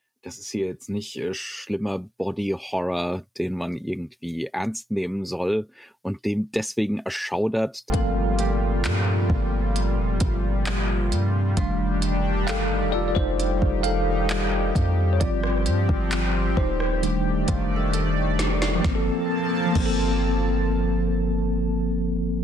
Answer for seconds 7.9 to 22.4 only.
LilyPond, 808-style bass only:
\new Staff \with { instrumentName = "808-style bass" } { \clef bass \time 4/4 \key g \minor \tempo 4 = 66 g,,4 g,8 g,,8. f,,16 g,,4 g,8 | f,,4 g,,16. f,,16. f,,8 f,,4~ f,,16 f,8 | g,,8 g,16 g,,8. ees,,4 f,,4. | g,,16 r8. g,,2. | }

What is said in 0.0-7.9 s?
das ist hier jetzt nicht äh, schlimmer Body Horror, den man irgendwie ernst nehmen soll und dem deswegen erschaudert.